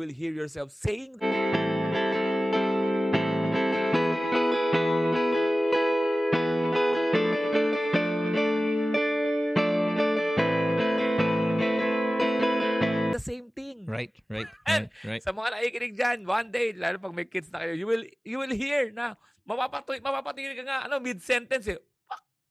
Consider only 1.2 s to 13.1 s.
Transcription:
Already playing: G3 C4 E4 A4
1.32 G3 C4 E4 A4
1.52 A2 E3 G3 C4 E4 A4
1.92 G3 C4 E4 A4
2.12 G3 C4 E4 A4
2.53 G3 C4 E4 A4
3.13 A2 E3 G3 C4 E4 A4
3.52 G3 C4 E4 A4
3.72 G3 C4 E4 A4
3.93 E3 B3 E4 G#4 B4
4.12 E4 G#4 B4
4.32 B3 E4 G#4 B4
4.52 E4 G#4 B4
4.73 E3 B3 E4 G#4 B4
5.12 B3 E4 G#4 B4
5.33 E4 G#4 B4
5.73 E4 G#4 B4
6.33 E3 B3 E4 G#4 B4
6.73 B3 E4 G#4 B4
6.93 E4 G#4 B4
7.13 F3 A3 D4 A4 D5
7.33 D4 A4 D5
7.53 A3 D4 A4 D5
7.73 D4 A4 D5
7.93 F3 A3 D4 A4 D5
8.34 A3 D4 A4 D5
8.94 D4 A4 D5
9.56 F3 A3 D4 A4 D5
9.96 A3 D4 A4 D5
10.17 D4 A4 D5
10.37 A2 E3 A3 C4 E4 B4
10.77 A3 C4 E4 B4
10.98 A3 C4 E4 B4
11.18 A2 E3 A3 C4 E4 B4
11.59 A3 C4 E4 B4
11.79 A3 C4 E4 B4
12.20 A3 C4 E4 B4
12.40 A3 C4 E4 B4
12.60 A3 C4 E4 B4
12.81 A2 E3 A3 C4 E4 B4

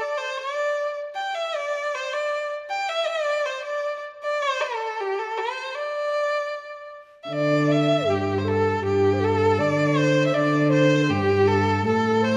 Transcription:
0.01 D5
0.17 C5
0.37 D5
1.15 G5
1.35 E5
1.55 D5
1.95 C5
2.13 D5
2.70 G5
2.89 E5
3.07 D5
3.46 C5
3.65 D5
4.23 D5
4.42 C5
4.61 A4
5.00 G4
5.19 A4
5.38 C5
5.75 D5
7.24 E5
7.29 D3 D5
7.68 E5
8.06 G2 G4
8.38 C5
8.45 A4
8.75 A4
8.82 G2 G4
9.13 C5
9.21 A4
9.59 D3 D5
9.96 C5
10.27 E5
10.33 D3 D5
10.70 C5
11.02 A4
11.09 G2 G4
11.47 A4
11.84 A2 A4
12.22 C5

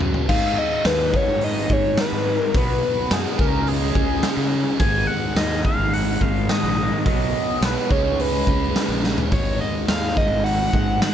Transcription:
Already playing: F#2
0.00 F#2 C#3 F#3, floor tom
0.14 C#3 F#3, floor tom
0.29 G#2 D#3 G#3 F5, kick, crash
0.58 D#5
0.85 D#2 B4, snare, open hi-hat
1.14 C#5, kick
1.28 G#2
1.41 D#5, open hi-hat
1.70 G#2 C#5, kick
1.97 B4, snare, open hi-hat
2.12 G#2
2.38 A#4
2.54 B1 B2 F#3 B3 B4, kick, open hi-hat
3.11 F#2 G#4, snare, open hi-hat
3.38 C#2 C#3 G#3 C#4 A#4, kick
3.67 G#4, open hi-hat
3.95 C#2, kick
4.23 snare, open hi-hat
4.37 C#3
4.79 G#1 G#2 D#3 G#3 G#5, kick, open hi-hat
5.07 F#5
5.35 D#2 D#5, snare, open hi-hat
5.65 F5, kick
5.78 G#1
5.93 F#5, open hi-hat
6.21 G#1 F5, kick
6.49 D#5, snare, open hi-hat
6.63 A#1
7.05 B1 B2 F#3 B3 D#5, kick, open hi-hat
7.61 B1, snare, open hi-hat
7.65 B4
7.90 C#2 C#3 G#3 C#4 C#5, kick
8.20 B4, open hi-hat
8.47 C#2, kick
8.76 snare, open hi-hat
8.88 A#1
9.04 snare
9.18 floor tom
9.32 G#1 G#2 D#3 G#3 C#5, kick, open hi-hat
9.61 D#5
9.88 D#2 F5, snare, open hi-hat
10.17 D#5, kick
10.30 G#1
10.44 F#5, open hi-hat
10.73 G#1, kick
11.01 F#5, snare, open hi-hat

